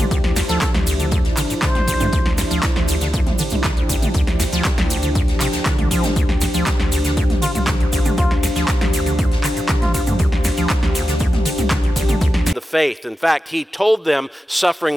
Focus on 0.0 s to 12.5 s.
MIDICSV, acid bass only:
0, 0, Header, 1, 2, 480
1, 0, Start_track
1, 0, Key_signature, -1, "minor"
1, 0, Tempo, 504202
1, 106, Time_signature, 4, 2, 24, 8
1, 11927, End_track
2, 0, Start_track
2, 0, Title_t, "Acid bass"
2, 0, Program_c, 0, 38
2, 106, Note_on_c, 0, 38, 103
2, 173, Note_off_c, 0, 38, 0
2, 347, Note_on_c, 0, 41, 103
2, 387, Note_off_c, 0, 41, 0
2, 468, Note_on_c, 0, 53, 104
2, 565, Note_off_c, 0, 53, 0
2, 707, Note_on_c, 0, 38, 74
2, 772, Note_off_c, 0, 38, 0
2, 825, Note_on_c, 0, 38, 110
2, 893, Note_off_c, 0, 38, 0
2, 948, Note_on_c, 0, 50, 82
2, 1013, Note_off_c, 0, 50, 0
2, 1065, Note_on_c, 0, 41, 100
2, 1133, Note_off_c, 0, 41, 0
2, 1306, Note_on_c, 0, 50, 101
2, 1346, Note_off_c, 0, 50, 0
2, 1427, Note_on_c, 0, 45, 75
2, 1466, Note_off_c, 0, 45, 0
2, 1545, Note_on_c, 0, 50, 82
2, 1612, Note_off_c, 0, 50, 0
2, 1667, Note_on_c, 0, 38, 75
2, 1732, Note_off_c, 0, 38, 0
2, 1783, Note_on_c, 0, 38, 101
2, 1852, Note_off_c, 0, 38, 0
2, 1905, Note_on_c, 0, 50, 77
2, 1971, Note_off_c, 0, 50, 0
2, 2023, Note_on_c, 0, 38, 105
2, 2091, Note_off_c, 0, 38, 0
2, 2265, Note_on_c, 0, 41, 100
2, 2306, Note_off_c, 0, 41, 0
2, 2387, Note_on_c, 0, 53, 100
2, 2485, Note_off_c, 0, 53, 0
2, 2628, Note_on_c, 0, 38, 78
2, 2693, Note_off_c, 0, 38, 0
2, 2746, Note_on_c, 0, 38, 109
2, 2813, Note_off_c, 0, 38, 0
2, 2868, Note_on_c, 0, 50, 77
2, 2933, Note_off_c, 0, 50, 0
2, 2984, Note_on_c, 0, 41, 105
2, 3052, Note_off_c, 0, 41, 0
2, 3225, Note_on_c, 0, 50, 100
2, 3265, Note_off_c, 0, 50, 0
2, 3348, Note_on_c, 0, 45, 77
2, 3387, Note_off_c, 0, 45, 0
2, 3466, Note_on_c, 0, 50, 83
2, 3533, Note_off_c, 0, 50, 0
2, 3588, Note_on_c, 0, 38, 79
2, 3653, Note_off_c, 0, 38, 0
2, 3706, Note_on_c, 0, 38, 103
2, 3773, Note_off_c, 0, 38, 0
2, 3828, Note_on_c, 0, 50, 78
2, 3893, Note_off_c, 0, 50, 0
2, 3946, Note_on_c, 0, 38, 105
2, 4013, Note_off_c, 0, 38, 0
2, 4187, Note_on_c, 0, 41, 107
2, 4227, Note_off_c, 0, 41, 0
2, 4309, Note_on_c, 0, 53, 105
2, 4406, Note_off_c, 0, 53, 0
2, 4549, Note_on_c, 0, 38, 74
2, 4613, Note_off_c, 0, 38, 0
2, 4667, Note_on_c, 0, 38, 108
2, 4733, Note_off_c, 0, 38, 0
2, 4788, Note_on_c, 0, 50, 80
2, 4853, Note_off_c, 0, 50, 0
2, 4906, Note_on_c, 0, 41, 99
2, 4973, Note_off_c, 0, 41, 0
2, 5148, Note_on_c, 0, 48, 101
2, 5214, Note_off_c, 0, 48, 0
2, 5268, Note_on_c, 0, 38, 81
2, 5333, Note_off_c, 0, 38, 0
2, 5387, Note_on_c, 0, 50, 84
2, 5487, Note_off_c, 0, 50, 0
2, 5507, Note_on_c, 0, 50, 77
2, 5605, Note_off_c, 0, 50, 0
2, 5625, Note_on_c, 0, 53, 100
2, 5747, Note_on_c, 0, 50, 76
2, 5762, Note_off_c, 0, 53, 0
2, 5812, Note_off_c, 0, 50, 0
2, 5867, Note_on_c, 0, 38, 100
2, 5934, Note_off_c, 0, 38, 0
2, 6106, Note_on_c, 0, 41, 102
2, 6146, Note_off_c, 0, 41, 0
2, 6229, Note_on_c, 0, 53, 100
2, 6326, Note_off_c, 0, 53, 0
2, 6470, Note_on_c, 0, 38, 78
2, 6534, Note_off_c, 0, 38, 0
2, 6587, Note_on_c, 0, 38, 109
2, 6654, Note_off_c, 0, 38, 0
2, 6710, Note_on_c, 0, 50, 75
2, 6774, Note_off_c, 0, 50, 0
2, 6828, Note_on_c, 0, 41, 102
2, 6894, Note_off_c, 0, 41, 0
2, 7066, Note_on_c, 0, 50, 103
2, 7106, Note_off_c, 0, 50, 0
2, 7188, Note_on_c, 0, 45, 80
2, 7227, Note_off_c, 0, 45, 0
2, 7306, Note_on_c, 0, 50, 82
2, 7373, Note_off_c, 0, 50, 0
2, 7429, Note_on_c, 0, 38, 77
2, 7493, Note_off_c, 0, 38, 0
2, 7546, Note_on_c, 0, 38, 101
2, 7613, Note_off_c, 0, 38, 0
2, 7667, Note_on_c, 0, 50, 77
2, 7732, Note_off_c, 0, 50, 0
2, 7785, Note_on_c, 0, 38, 102
2, 7853, Note_off_c, 0, 38, 0
2, 8026, Note_on_c, 0, 41, 102
2, 8066, Note_off_c, 0, 41, 0
2, 8148, Note_on_c, 0, 53, 101
2, 8245, Note_off_c, 0, 53, 0
2, 8388, Note_on_c, 0, 38, 75
2, 8453, Note_off_c, 0, 38, 0
2, 8505, Note_on_c, 0, 38, 105
2, 8573, Note_off_c, 0, 38, 0
2, 8628, Note_on_c, 0, 50, 77
2, 8693, Note_off_c, 0, 50, 0
2, 8746, Note_on_c, 0, 41, 103
2, 8813, Note_off_c, 0, 41, 0
2, 8985, Note_on_c, 0, 50, 104
2, 9026, Note_off_c, 0, 50, 0
2, 9106, Note_on_c, 0, 45, 77
2, 9146, Note_off_c, 0, 45, 0
2, 9225, Note_on_c, 0, 50, 82
2, 9292, Note_off_c, 0, 50, 0
2, 9347, Note_on_c, 0, 38, 76
2, 9412, Note_off_c, 0, 38, 0
2, 9464, Note_on_c, 0, 38, 100
2, 9532, Note_off_c, 0, 38, 0
2, 9588, Note_on_c, 0, 50, 77
2, 9653, Note_off_c, 0, 50, 0
2, 9705, Note_on_c, 0, 38, 101
2, 9772, Note_off_c, 0, 38, 0
2, 9946, Note_on_c, 0, 41, 107
2, 9986, Note_off_c, 0, 41, 0
2, 10068, Note_on_c, 0, 53, 103
2, 10165, Note_off_c, 0, 53, 0
2, 10306, Note_on_c, 0, 38, 75
2, 10372, Note_off_c, 0, 38, 0
2, 10425, Note_on_c, 0, 38, 115
2, 10492, Note_off_c, 0, 38, 0
2, 10547, Note_on_c, 0, 50, 77
2, 10612, Note_off_c, 0, 50, 0
2, 10666, Note_on_c, 0, 41, 101
2, 10733, Note_off_c, 0, 41, 0
2, 10904, Note_on_c, 0, 50, 106
2, 10945, Note_off_c, 0, 50, 0
2, 11027, Note_on_c, 0, 45, 81
2, 11067, Note_off_c, 0, 45, 0
2, 11146, Note_on_c, 0, 50, 82
2, 11213, Note_off_c, 0, 50, 0
2, 11268, Note_on_c, 0, 38, 79
2, 11333, Note_off_c, 0, 38, 0
2, 11387, Note_on_c, 0, 38, 103
2, 11453, Note_off_c, 0, 38, 0
2, 11507, Note_on_c, 0, 50, 78
2, 11573, Note_off_c, 0, 50, 0
2, 11625, Note_on_c, 0, 38, 103
2, 11692, Note_off_c, 0, 38, 0
2, 11864, Note_on_c, 0, 41, 106
2, 11905, Note_off_c, 0, 41, 0
2, 11927, End_track
0, 0, End_of_file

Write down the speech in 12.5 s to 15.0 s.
the faith. In fact, he told them suffering